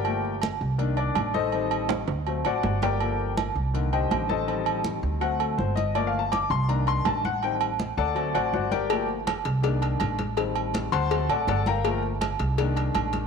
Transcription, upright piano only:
X:1
M:4/4
L:1/8
Q:1/4=163
K:Gm
V:1 name="Upright piano"
[GBdg]2 z3 [Dd]2 [EAce]- | [EAce]2 z3 [^Fcd^f]2 [GBdg]- | [GBdg]2 z3 [Gceg]2 [Acea]- | [Acea]2 z2 ^f A c e |
(3d f a d' c' b c' a ^f | g z2 [Ad^fa]2 [^Fcdf] [Fcdf] [GBdg]- | [GBdg] z6 z | z3 [c^fac']2 [Adfa] [Adfa] [B=fgb]- |
[Bfgb] z6 z |]
V:2 name="Upright piano"
[F,A,B,] z3 [E,B,D]4 | [E,G,C]3 z [^F,A,C] z3 | [F,B,A]3 z [D,E,B,]4 | [E,G,C]4 [^F,A,C]3 z |
[F,A,B,] z3 [E,B,D]3 z | [E,G,C] z3 [^F,A,C]3 z | [F,A,B,] z3 [E,B,D]3 z | [E,G,C]4 [^F,A,C] z3 |
[F,A,B,] z3 [E,B,D]4 |]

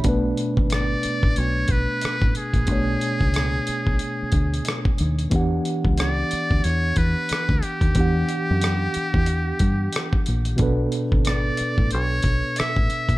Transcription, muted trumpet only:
X:1
M:4/4
L:1/8
Q:"Swing 16ths" 1/4=91
K:Edor
V:1 name="Muted trumpet"
z2 d2 c B2 ^G- | ^G6- G z | z2 d2 c B2 G- | G6- G z |
z2 d2 c2 e2 |]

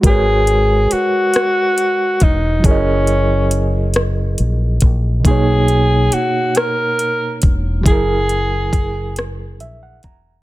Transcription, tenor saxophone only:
X:1
M:6/8
L:1/8
Q:3/8=46
K:G#m
V:1 name="Tenor saxophone"
G2 F3 D | C3 z3 | G2 F A2 z | G4 z2 |]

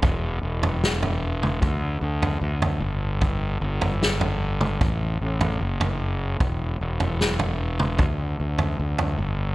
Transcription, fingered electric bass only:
X:1
M:4/4
L:1/8
Q:1/4=75
K:F#phr
V:1 name="Fingered electric bass" clef=bass
E,,, E,,,3 D,, D,, D,, G,,,- | G,,, G,,,3 A,,, A,,, F,,,2 | E,,, E,,,3 D,, D,, D,, G,,, |]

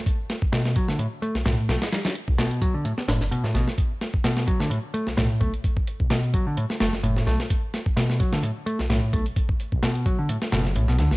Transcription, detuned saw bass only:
X:1
M:4/4
L:1/16
Q:"Swing 16ths" 1/4=129
K:Bm
V:1 name="Detuned saw bass" clef=bass
z8 z3 B,,, B,,, z B,,, z | z3 B,,, z6 F,,, F,,, z2 A,,, z | z8 z3 B,,, B,,, z B,,, z | z3 B,,, z6 F,,, F,,, F,,, z B,,, z |
z8 z3 B,,, B,,, z B,,, z | z3 B,,, z6 F,,,2 B,,,2 D,, B,,, |]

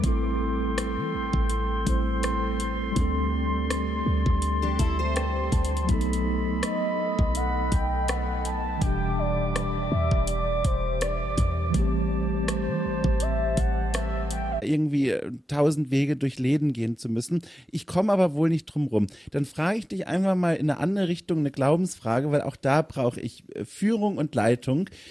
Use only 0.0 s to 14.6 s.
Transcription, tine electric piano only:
X:1
M:4/4
L:1/8
Q:"Swing 16ths" 1/4=82
K:Ador
V:1 name="Tine electric piano"
z8 | z6 g a | z8 | z8 |
z8 |]
V:2 name="Tine electric piano"
[G,A,CEA]4- [G,A,CEA] [G,A,CEc]3 | [G,A,CDA]8 | [F,A,B,^DA]8 | [B,,E,G,DG]8 |
[E,G,A,B,CG]8 |]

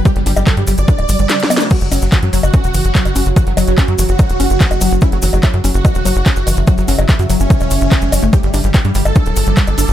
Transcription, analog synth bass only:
X:1
M:4/4
L:1/16
Q:1/4=145
K:Glyd
V:1 name="Analog synth bass" clef=bass
z G,,, G,,, G,,, z G,, G,,, G,,, z D,,, G,,, G,,, z4 | z F,,, F,,, F,,, z F,, F,,, F,,, z E,,, F,,, F,,, z F,,, F,,, F,,, | z F,,, F,,, F,,, z F,, F,,, F,,, z E,,, F,,, F,,, z F,,, F,,, F,,, | z F,,, F,,, F,,, z F,, F,,, F,,, z E,,, F,,, F,,, z F,,, F,,, F,,, |
z F,,, F,,, F,,, z F,, F,,, F,,, z E,,, F,,, F,,, z F,,, F,,, F,,, | z G,,, G,,, G,,, z G,, G,,, G,,, z D,,, G,,, G,,, z G,,, G,,, G,,, |]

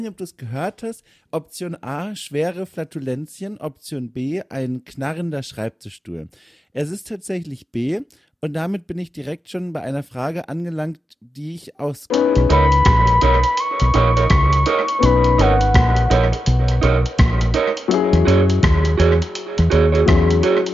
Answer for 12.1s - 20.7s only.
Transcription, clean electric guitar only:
X:1
M:4/4
L:1/16
Q:"Swing 16ths" 1/4=83
K:B
V:1 name="Clean electric guitar"
z2 [DAc] z3 [DAc] z3 [DAc] [DAc] z2 [DAc] z | z2 [DAc] z3 [DAc] z3 [DAc] z3 [DAc] z | z2 [FGc] z3 [FGc] z3 [FGc] [FGc] z2 [FGc] z |]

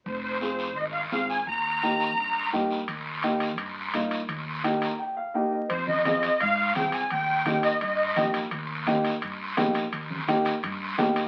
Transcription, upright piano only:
X:1
M:4/4
L:1/8
Q:1/4=170
K:Ebmix
V:1 name="Upright piano"
z2 [CFA] z3 [CFA] z | z2 [B,EG] z3 [B,EG] z | z2 [B,EG] z3 [B,EF] z | z2 [B,EG] b g f [B,EGe] e |
z2 [CFA] z3 [CFA] z | z2 [B,EG] z3 [B,EG] z | z2 [B,EG] z3 [B,EG] z | z2 [B,EG] z3 [B,EG] z |]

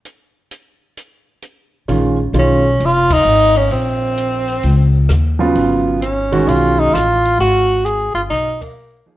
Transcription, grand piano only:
X:1
M:4/4
L:1/8
Q:"Swing" 1/4=131
K:Bbphr
V:1 name="Grand piano"
z8 | [E,A,DF] z [E,A,DF] z4 z | z6 z [D,G,CF]- | [D,G,CF]2 z [E,A,DG]3 z2 |
z6 z [F,B,EA] |]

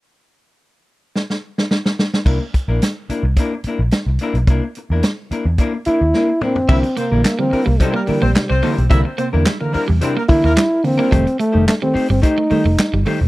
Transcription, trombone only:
X:1
M:4/4
L:1/16
Q:1/4=108
K:Cmix
V:1 name="Trombone"
z16 | z16 | z8 z2 E4 C2- | C2 B,2 B, C2 B, G,6 z2 |
z8 z2 E4 C2- | C2 A,2 A, C2 C _E6 z2 |]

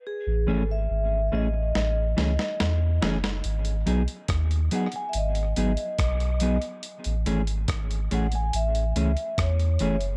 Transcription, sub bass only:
X:1
M:4/4
L:1/16
Q:1/4=71
K:Alyd
V:1 name="Sub bass" clef=bass
z A,,, G,,,2 G,,,2 A,,,2 A,,,2 C,, z E,,2 F,,,2 | G,,,2 B,,, z D,,2 z2 G,,,2 G,,, z B,,,3 z | z A,,, G,,,2 G,,,2 A,,,2 A,,,2 C,, z E,,2 F,,,2 |]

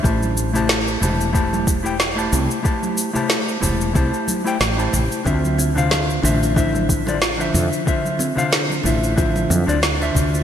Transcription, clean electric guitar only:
X:1
M:4/4
L:1/16
Q:"Swing 16ths" 1/4=92
K:Dm
V:1 name="Clean electric guitar"
[A,EGca]3 [A,EGca]3 [A,EGca]2 [A,EGca]3 [A,EGcg] z [A,EGca]3 | [A,EGca]3 [A,EGca]3 [A,EGca]2 [A,EGca]3 [A,EGcg] z [A,EGca]3 | [D,DFce]3 [D,DFcf]3 [D,DFce]2 [D,F,Dce]3 [D,DFcd] z [D,F,Dce]3 | [D,DFce]3 [D,DFcf]3 [D,DFce]2 [D,F,Dce]3 [D,DFcd] z [D,DFce]3 |]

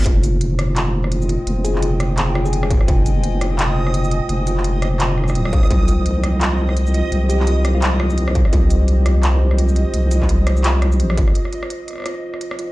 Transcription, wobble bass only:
X:1
M:4/4
L:1/8
Q:"Swing 16ths" 1/4=170
K:Fm
V:1 name="Wobble bass" clef=bass
F,,,6- F,,, z | F,,,6- F,,, z | F,,,6- F,,, z | F,,,6 E,,, C,, |
C,,6- C,, z | C,,6- C,, z | C,,6- C,, z | C,,6 B,,, G,,, |
z8 |]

